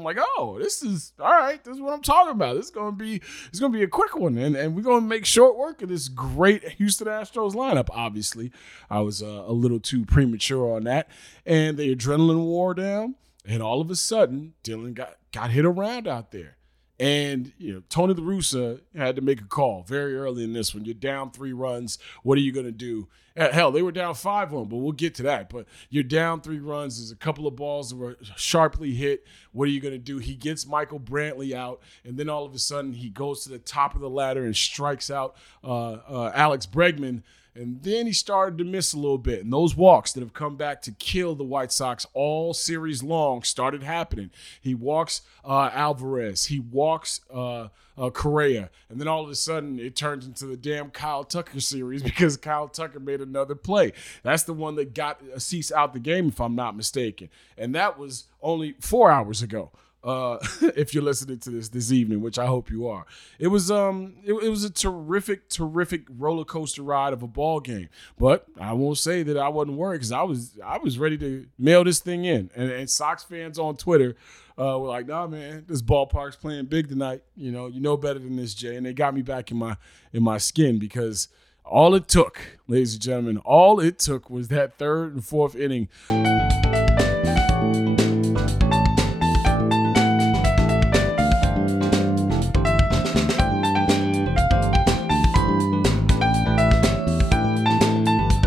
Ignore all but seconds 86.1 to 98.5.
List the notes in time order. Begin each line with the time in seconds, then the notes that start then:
Already playing: A2 E3 A3 D4 G4 C#5 G5
86.25 F#5, closed hi-hat
86.38 G1 E3 A3 D4 G4 A4
86.50 G4 A4, kick, closed hi-hat
86.63 A1 E3 A3 D4 G4 A4, kick
86.73 E5, closed hi-hat
86.88 G4, kick
86.97 G1 E3 A3 D4 G4 B4 D5, snare, closed hi-hat
87.12 muted fingered electric bass stroke
87.23 E2 G5, snare, open hi-hat
87.36 F#5, kick, snare
87.48 A1 E3 A3 D4 G4 C#5, kick, closed hi-hat
87.61 A2
87.73 G4 B4, closed hi-hat
87.86 E3 A3 D4 G4 B4
87.98 A2, snare, closed hi-hat
88.23 closed hi-hat
88.35 G1 E3 A3 D4 G4 B4, snare
88.47 G4 A4, closed hi-hat
88.61 A1 E3 A3 D4 G4 C#5, kick
88.71 A5, closed hi-hat
88.86 G4, kick
88.97 G1 E3 A3 D4 G4 A4, snare, closed hi-hat
89.10 muted fingered electric bass stroke
89.21 E2 A5, open hi-hat
89.35 kick
89.45 A1 E3 A3 D4 G4 D5 G5, kick, closed hi-hat
89.60 A2
89.70 G4 B4 A5, closed hi-hat
89.84 E3 A3 D4 G4 B4
89.95 A2 F#5, snare, closed hi-hat
90.19 F#5, snare, closed hi-hat
90.33 G1 E3 A3 D4 G4 B4, snare
90.44 G4 D5 E5, kick, closed hi-hat
90.58 A1 E3 A3 D4 G4 A4, kick, snare
90.69 E5, closed hi-hat
90.82 G4 C#5, kick
90.92 G1 E3 A3 D4 G4 B4 D5, snare, closed hi-hat
91.07 muted fingered electric bass stroke
91.18 D2 F5, open hi-hat
91.32 kick
91.42 G1 E3 A3 D4 G4 C5, kick, closed hi-hat
91.56 G2
91.67 G4 C5, closed hi-hat
91.80 E3 A3 D4 G4 C5, snare
91.92 G2, snare, closed hi-hat
92.17 closed hi-hat
92.30 F1 E3 A3 D4 G4 A4, snare
92.41 G4, closed hi-hat
92.54 G1 E3 A3 D4 G4 C5, kick
92.65 E5, closed hi-hat
92.79 G4 D5, kick
92.90 F1 E3 A3 D4 G4 C5, snare
93.05 snare
93.15 D2, snare
93.29 snare
93.38 G1 E3 A3 D4 G4 C5 G5, kick, closed hi-hat
93.52 G2
93.63 G4 C5 A5, closed hi-hat
93.75 E3 A3 D4 G4 B4 G5
93.88 G2, snare, closed hi-hat
94.13 closed hi-hat
94.26 F1 E3 A3 D4 G4 C5
94.36 G4 C5 F5, kick, closed hi-hat
94.50 G1 E3 A3 D4 G4 C5, kick
94.62 closed hi-hat
94.73 G4 C5 G5, kick
94.86 F1 E3 A3 D4 G4 C5, snare, closed hi-hat
95.09 D2 A5, open hi-hat
95.24 kick
95.34 G1 E3 A3 D4 G4 C5 B5, kick, closed hi-hat
95.48 G2
95.60 G4 D5, closed hi-hat
95.72 E3 A3 D4 G4 B4
95.84 G#1, snare, closed hi-hat
96.09 A1 E3 A3 D4 G4 B4, kick, snare, closed hi-hat
96.21 G5
96.34 closed hi-hat
96.45 A1 E3 A3 D4 G4 B4
96.58 E5, closed hi-hat
96.70 G4 B4, kick, snare
96.82 G1 E3 A3 D4 G4 C#5, snare, closed hi-hat
96.95 muted fingered electric bass stroke
97.07 E2, open hi-hat
97.20 kick
97.31 A1 E3 A3 D4 G4 B4 G5, kick, closed hi-hat
97.44 A2
97.56 G4 A4, closed hi-hat
97.66 E3 A3 D4 G4 A5, snare
97.70 B4
97.80 A2, snare, closed hi-hat
98.05 A5, closed hi-hat
98.18 G1 E3 A3 D4 G4 B4
98.30 G4 D5, kick, closed hi-hat
98.43 A3